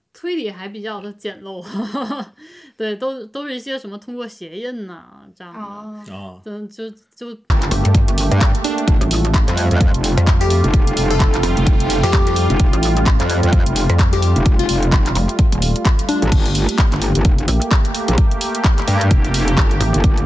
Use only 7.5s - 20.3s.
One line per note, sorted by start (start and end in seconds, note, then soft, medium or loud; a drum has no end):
7.50 7.70 G1 loud
7.50 16.28 A3 medium
7.50 8.84 A#3 medium
7.50 8.84 G4 medium
7.50 10.44 G4 medium
7.50 9.67 A5 medium
7.62 clap soft
7.62 closed hi-hat soft
7.71 7.83 G1 loud
7.71 open hi-hat medium
7.85 8.06 G2 medium
7.85 closed hi-hat soft
7.95 kick loud
7.95 closed hi-hat medium
8.08 8.29 G1 loud
8.08 closed hi-hat medium
8.18 open hi-hat loud
8.31 8.53 G2 loud
8.31 closed hi-hat soft
8.41 kick loud
8.41 clap loud
8.41 closed hi-hat medium
8.55 closed hi-hat soft
8.64 8.93 D4 medium
8.64 open hi-hat loud
8.78 closed hi-hat soft
8.88 8.99 F1 loud
8.88 16.28 G3 medium
8.88 16.32 F4 medium
8.88 16.28 F4 loud
8.88 kick loud
8.88 closed hi-hat medium
9.01 9.45 A1 medium
9.01 closed hi-hat medium
9.11 open hi-hat loud
9.25 closed hi-hat soft
9.34 16.32 A4 medium
9.34 16.32 G5 medium
9.34 kick loud
9.34 clap loud
9.34 closed hi-hat medium
9.48 9.69 F2 medium
9.48 clap soft
9.48 closed hi-hat medium
9.57 open hi-hat medium
9.71 9.92 F2 loud
9.71 closed hi-hat soft
9.81 kick loud
9.81 closed hi-hat medium
9.94 10.15 F1 loud
9.94 closed hi-hat medium
10.04 open hi-hat loud
10.17 10.62 F2 loud
10.17 closed hi-hat soft
10.27 kick loud
10.27 clap loud
10.27 closed hi-hat medium
10.41 10.47 G4 medium
10.41 closed hi-hat medium
10.50 10.59 G4 medium
10.50 open hi-hat loud
10.64 10.95 F1 loud
10.64 closed hi-hat soft
10.74 kick loud
10.74 closed hi-hat medium
10.87 closed hi-hat medium
10.97 11.42 F1 medium
10.97 open hi-hat loud
11.11 11.20 A4 medium
11.11 closed hi-hat soft
11.20 kick loud
11.20 clap loud
11.20 closed hi-hat medium
11.34 clap soft
11.34 closed hi-hat medium
11.43 11.55 F1 loud
11.43 open hi-hat medium
11.57 12.01 F1 loud
11.57 closed hi-hat soft
11.67 kick loud
11.67 closed hi-hat medium
11.80 closed hi-hat medium
11.90 open hi-hat loud
12.03 12.48 F2 loud
12.03 12.36 G4 loud
12.03 closed hi-hat soft
12.13 kick loud
12.13 clap loud
12.13 closed hi-hat medium
12.27 closed hi-hat medium
12.36 open hi-hat medium
12.50 12.58 F1 loud
12.50 closed hi-hat soft
12.60 12.71 F1 loud
12.60 kick loud
12.60 closed hi-hat medium
12.73 13.18 A1 loud
12.73 closed hi-hat medium
12.83 open hi-hat loud
12.97 closed hi-hat soft
13.06 kick loud
13.06 clap loud
13.06 closed hi-hat medium
13.20 13.41 F2 loud
13.20 clap soft
13.20 closed hi-hat medium
13.30 open hi-hat medium
13.43 13.64 F2 loud
13.43 closed hi-hat soft
13.53 kick loud
13.53 closed hi-hat medium
13.66 13.87 F1 loud
13.66 closed hi-hat medium
13.76 open hi-hat loud
13.89 14.34 F2 loud
13.89 closed hi-hat soft
13.99 kick loud
13.99 clap loud
13.99 closed hi-hat medium
14.13 14.19 G4 medium
14.13 closed hi-hat medium
14.22 14.31 G4 medium
14.22 open hi-hat medium
14.36 14.67 F1 loud
14.36 closed hi-hat soft
14.46 kick loud
14.46 closed hi-hat medium
14.59 14.65 F4 medium
14.59 closed hi-hat medium
14.69 15.14 F1 loud
14.69 14.78 F4 medium
14.69 open hi-hat loud
14.83 closed hi-hat soft
14.92 kick loud
14.92 clap loud
14.92 closed hi-hat medium
15.06 clap soft
15.06 closed hi-hat medium
15.15 15.27 F1 loud
15.15 open hi-hat medium
15.29 closed hi-hat soft
15.39 kick loud
15.39 closed hi-hat medium
15.52 15.73 D#1 loud
15.52 closed hi-hat medium
15.62 open hi-hat loud
15.76 closed hi-hat soft
15.85 kick loud
15.85 clap loud
15.85 closed hi-hat medium
15.99 closed hi-hat medium
16.09 16.32 D4 medium
16.09 open hi-hat medium
16.22 16.30 A1 loud
16.22 closed hi-hat soft
16.32 16.67 G1 loud
16.32 20.26 A3 medium
16.32 20.26 A#3 medium
16.32 20.26 G4 medium
16.32 kick loud
16.32 closed hi-hat medium
16.32 crash loud
16.46 closed hi-hat soft
16.55 open hi-hat loud
16.69 closed hi-hat medium
16.78 kick loud
16.78 clap loud
16.78 closed hi-hat medium
16.92 17.13 G1 loud
16.92 clap soft
16.92 closed hi-hat soft
17.02 open hi-hat medium
17.15 17.23 G1 loud
17.15 closed hi-hat medium
17.25 17.47 F1 loud
17.25 kick loud
17.25 closed hi-hat medium
17.38 closed hi-hat soft
17.48 17.59 A#1 loud
17.48 open hi-hat loud
17.62 closed hi-hat medium
17.71 kick loud
17.71 clap loud
17.71 closed hi-hat medium
17.85 closed hi-hat soft
17.95 open hi-hat loud
18.08 18.16 A#1 loud
18.08 closed hi-hat medium
18.18 kick loud
18.18 closed hi-hat medium
18.31 closed hi-hat soft
18.41 open hi-hat loud
18.55 closed hi-hat medium
18.64 kick loud
18.64 clap loud
18.64 closed hi-hat medium
18.78 clap soft
18.78 closed hi-hat soft
18.88 19.09 G2 loud
18.88 open hi-hat loud
19.01 closed hi-hat medium
19.11 19.56 F1 loud
19.11 kick loud
19.11 closed hi-hat medium
19.25 closed hi-hat soft
19.34 open hi-hat loud
19.48 closed hi-hat medium
19.57 19.79 G1 loud
19.57 kick loud
19.57 clap loud
19.57 closed hi-hat medium
19.71 closed hi-hat soft
19.81 19.92 A1 medium
19.81 open hi-hat loud
19.94 20.02 G1 loud
19.94 closed hi-hat medium
20.04 20.26 G1 loud
20.04 kick loud
20.04 closed hi-hat medium
20.17 closed hi-hat soft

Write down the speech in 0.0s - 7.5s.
推理还比较的简陋，对，都都是一些什么通过鞋印呐、这样的，哦，啊，嗯，就就